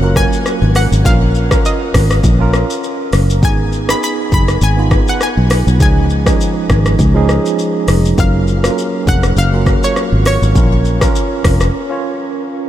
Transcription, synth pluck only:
Already playing: F#5
0.17 G#5
0.76 F#5
1.06 F5
1.66 D#5
3.45 G#5
3.90 B5
4.04 B5
4.34 B5
4.63 G#5
5.09 F#5
5.23 G#5
5.82 G#5
8.20 F5
9.09 F#5
9.38 F5
9.84 C#5
10.27 C#5

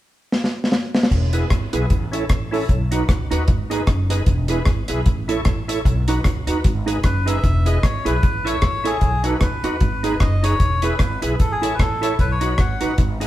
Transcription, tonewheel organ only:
1.33 B3 E4 G#4
1.50 E4 G#4
1.73 B3 E4 G#4
2.12 C#4 E4 A4
2.51 C#4 E4 A4
2.91 D#4 F#4 B4
3.09 F#4 B4
3.31 D#4 F#4 B4
3.70 D#4 G#4 B4
4.10 D#4 G#4 B4
4.50 E4 G#4 B4
4.67 G#4 B4
4.88 E4 G#4 B4
5.28 E4 A4 C#5
5.68 E4 A4 C#5
6.08 D#4 F#4 B4
6.25 F#4 B4
6.47 D#4 F#4 B4
6.87 D#4 G#4 B4
7.26 D#4 G#4 B4
7.66 E4 G#4 B4
8.05 E4 G#4 B4
8.45 E4 A4 C#5
8.84 E4 A4 C#5
9.24 D#4 F#4 B4
9.64 D#4 F#4 B4
10.03 D#4 G#4 B4
10.43 D#4 G#4 B4
10.82 E4 G#4 B4
11.22 E4 G#4 B4
11.62 E4 A4 C#5
12.02 E4 A4 C#5
12.41 D#4 F#4 B4
12.81 D#4 F#4 B4
13.20 D#4 G#4 B4

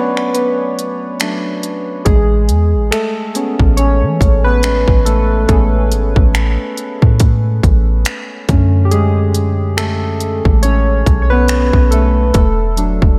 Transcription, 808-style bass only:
2.06 A1
2.49 E2
2.74 A1
3.60 A1
4.03 E3
4.21 A1
4.88 A1
5.49 A1
5.92 G#1
6.17 A1
7.02 A2
7.64 A1
8.49 F#2
10.45 A1
11.07 B1
11.74 B1
12.35 E1
13.02 E1

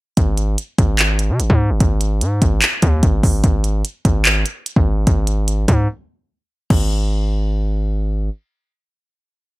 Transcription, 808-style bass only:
0.17 G#1
0.78 G#1
1.29 C3
1.40 G#1
1.50 G#2
1.70 G1
1.80 G#1
2.21 G#2
2.42 G#1
2.83 D#2
3.03 G#1
3.23 G#1
3.44 G#1
4.05 G#1
4.76 G#1
5.07 G#1
5.68 G#2
6.70 G#1

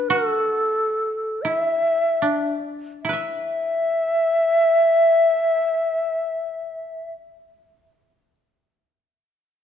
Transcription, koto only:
Already playing: D4 E4
0.10 F#4
1.45 E4
2.22 D4
3.05 E4
3.09 B4
3.13 E5

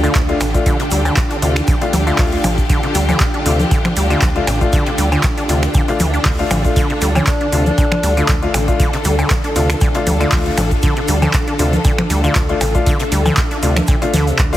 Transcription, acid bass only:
0.03 D3
0.15 F3
0.41 C3
0.66 D3
0.80 C3
0.91 G3
1.05 D3
1.31 D4
1.42 C3
1.56 F3
1.68 D3
1.82 C3
1.93 G3
2.07 D3
2.19 F3
2.44 C3
2.69 D3
2.83 C3
2.95 G3
3.09 D3
3.20 D3
3.34 D4
3.46 C3
3.59 F3
3.71 D3
3.85 C3
3.96 G3
4.10 D3
4.22 F3
4.47 C3
4.73 D3
4.87 C3
4.98 G3
5.12 D3
5.37 D4
5.49 C3
5.63 F3
5.75 D3
5.88 C3
6.00 E3
6.14 D4
6.25 D3
6.51 D3
6.76 D3
6.90 C3
7.02 G3
7.15 D3
7.27 D3
7.41 D4
7.52 C3
7.66 F3
7.78 D3
7.92 C3
8.03 G3
8.17 D3
8.29 F3
8.54 C3
8.80 D3
8.93 C3
9.05 G3
9.19 D3
9.30 D3
9.44 D4
9.56 C3
9.70 F3
9.81 D3
9.95 C3
10.07 G3
10.20 D3
10.32 F3
10.58 C3
10.83 D3
10.97 C3
11.08 G3
11.22 D3
11.34 D3
11.48 D4
11.59 C3
11.73 F3
11.85 D3
11.98 C3
12.10 G3
12.24 D3
12.36 F3
12.61 C3
12.86 D3
13.00 C3
13.12 G3
13.26 D3
13.51 D4
13.63 C3
13.76 F3
13.88 D3
14.02 C3
14.14 D3
14.27 C3
14.39 D3

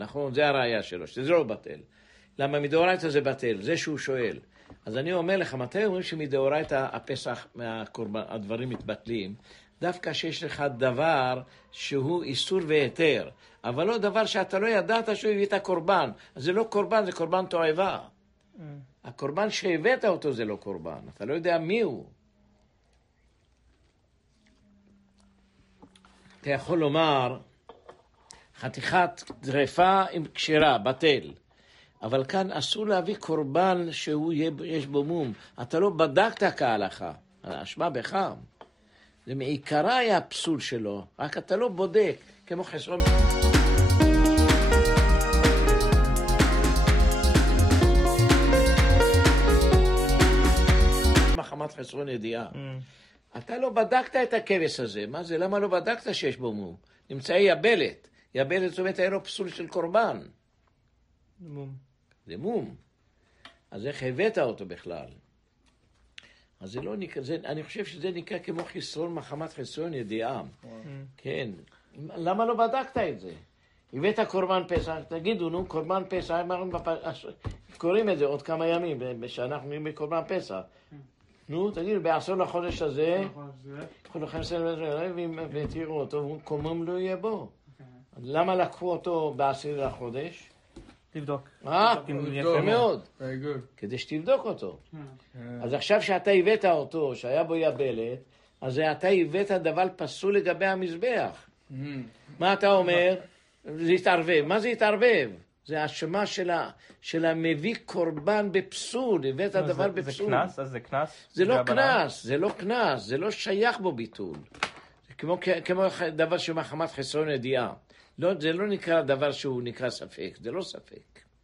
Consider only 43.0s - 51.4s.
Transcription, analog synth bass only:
43.18 C#2
43.42 C#2
43.78 F#2
43.90 F#2
44.14 D#1
44.37 D#2
44.73 C#2
44.85 D#1
45.09 A#1
45.33 A#1
45.68 D#1
45.80 D#1
46.04 F1
46.28 F1
46.64 G#1
46.75 G#1
46.99 C2
47.23 C2
47.59 F2
47.71 F2
47.94 A#1
48.18 A#2
48.54 G#1
48.66 A#1
48.90 F2
49.14 F2
49.49 A#1
49.61 A#1
49.85 F#1
50.09 F#1
50.45 A#1
50.57 A#1
50.80 C#2
51.04 C#2

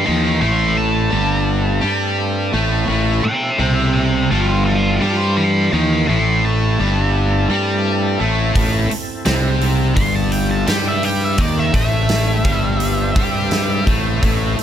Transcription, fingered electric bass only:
0.08 D#2
0.42 A1
1.13 G1
1.84 G2
2.54 A1
2.88 A1
3.25 muted fingered electric bass stroke
3.59 C2
4.31 G1
5.02 G2
5.73 D#2
6.09 A1
6.79 G1
7.49 G2
8.21 A1
8.56 A1
8.91 muted fingered electric bass stroke
9.27 C2
9.97 G1
10.68 G2
11.38 D#2
11.74 A1
12.45 G1
13.16 G2
13.87 A1
14.23 A1
14.59 muted fingered electric bass stroke

